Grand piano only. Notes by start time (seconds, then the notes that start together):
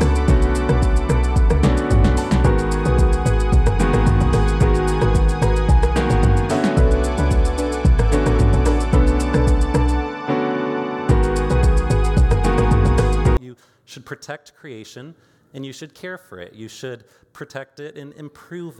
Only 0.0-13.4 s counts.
Already playing: D3 A3 B3 C#4 F#4
0.28 D3 A3 B3 C#4 F#4
1.63 D3 A3 B3 C#4 F#4 D5
1.91 F#5
2.18 A5
2.44 D#3 G#3 B3 F#4 A#4
3.79 D#3 G#3 A#3 B3 F#4
4.60 D#3 G#3 B3 F#4 A#4
5.43 A#5
5.69 G#5
5.96 D#3 G#3 A#3 B3 F#4 F#5
6.24 F#5
6.50 D3 A3 B3 C#4 F#4 E5
8.12 D3 A3 B3 C#4 F#4
8.93 D3 A3 B3 C#4 A4
10.28 D3 A3 B3 C#4 F#4
11.09 D#3 G#3 B3 F#4 A#4
12.44 D#3 G#3 A#3 B3 F#4
13.25 D#3 G#3 B3 F#4 A#4